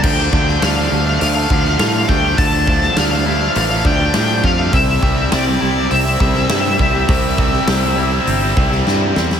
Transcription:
<<
  \new Staff \with { instrumentName = "Lead electric guitar" } { \time 4/4 \key d \minor \tempo 4 = 102 g''4 f''4 f''4. g''8 | a''4 f''4 f''8 g''4 f''8 | e''4 d''4 e''2~ | e''2. r4 | }
  \new Staff \with { instrumentName = "Clean electric guitar" } { \time 4/4 \key d \minor d4 a4 a8 d8 f8 a8 | d4 a8 e'8 a8 d8 f8 a8 | c4 c'8 e'8 c'8 c8 g8 c'8 | c4 c'8 e'8 c'8 c8 g8 c'8 | }
  \new Staff \with { instrumentName = "Distorted electric guitar" } { \time 4/4 \key d \minor <d f a d'>8 <d f a d'>8 <d f a d'>16 <f a d'>16 <d f a d'>16 <f a d'>8 <f a d'>16 <d f a d'>16 <f a d'>16 <d f a d'>8 <d f a d'>16 <f a d'>16 | <d f a d'>8 <d f a d'>8 <d f a d'>16 <f a d'>16 <d f a d'>16 <f a d'>8 <f a d'>16 <d f a d'>16 <f a d'>16 <d f a d'>8 <d f a d'>16 <f a d'>16 | <c g c' e'>8 <c g c' e'>8 <c g c' e'>16 <g c' e'>16 <c g c' e'>16 <g c' e'>8 <g c' e'>16 <c g c' e'>16 <g c' e'>16 <c g c' e'>8 <c g c' e'>16 <g c' e'>16 | <c g c' e'>8 <c g c' e'>8 <c g c' e'>16 <g c' e'>16 <c g c' e'>16 <g c' e'>8 <g c' e'>16 <c g c' e'>16 <g c' e'>16 <c g c' e'>8 <c g c' e'>16 <g c' e'>16 | }
  \new Staff \with { instrumentName = "Fingered electric bass" } { \clef bass \time 4/4 \key d \minor d,8 d,8 d,8 d,8 d,8 d,8 a,8 d,8 | d,4 d,4 a,,8 d,8 a,8 f,8 | c,8 c,8 c,8 c,8 c,8 c,8 g,8 c,8 | c,4 c,4 g,,8 c,8 g,8 e,8 | }
  \new DrumStaff \with { instrumentName = "Drums" } \drummode { \time 4/4 <cymc bd>8 bd16 sn16 <hho sn>4 hho8 bd16 sn16 <hho sn>8 bd8 | <hho bd>8 bd16 sn16 <hho sn>4 hho8 bd8 <hho sn>8 bd8 | <hho bd>8 bd8 <hho sn>4 hho8 bd16 sn16 <hho sn>8 bd8 | <hho bd>8 bd16 sn16 <hho sn>4 hho8 bd16 sn16 sn8 sn16 sn16 | }
>>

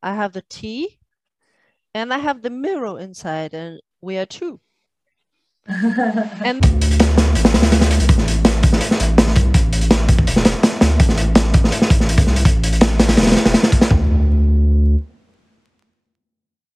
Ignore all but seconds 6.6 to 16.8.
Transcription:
<<
  \new Staff \with { instrumentName = "Sub bass" } { \clef bass \time 4/4 \key c \major \tempo 4 = 165 d,2 a,,8 d,4~ d,16 c,16 | a,,2 r8 a,,4 c,8 | a,,2 e,,8 e,,16 r8. d,8 | a,,2 r8 a,,4 c,8 |
a,,2 e,,8 r16 e,,16 r4 | d,2. r4 | r1 | }
  \new DrumStaff \with { instrumentName = "Drums" } \drummode { \time 4/4 <hh bd>8 hh16 hh16 <hh sn>8 <hh sn>8 hh16 <hh sn>16 <hh sn>16 <hh sn>16 <hh sn>16 <hh sn>16 hh16 hh16 | <hh bd>16 sn16 hh8 <hh sn>8 <hh bd>16 sn16 hh16 sn16 hh8 <hh sn>16 sn16 <hh bd>8 | <hh bd>8 hh16 hh16 <hh sn>8 <hh bd>16 bd16 hh16 sn16 <hh sn>8 <hh sn>8 <hh sn>8 | <hh bd>16 sn16 hh8 <hh sn>8 <hh bd>16 sn16 hh16 sn16 <hh bd>16 sn16 hh16 <hh bd>16 sn16 hh16 |
<hh bd>8 hh16 hh16 <hh sn>8 <hh sn>16 <hh sn>16 <hh sn>32 <hh sn>32 <hh sn>32 <hh sn>32 <hh sn>16 <hh sn>16 <hh sn>16 <hh sn>16 <hh bd>16 <hh sn>16 | <bd tomfh>4 r4 r4 r4 | r4 r4 r4 r4 | }
>>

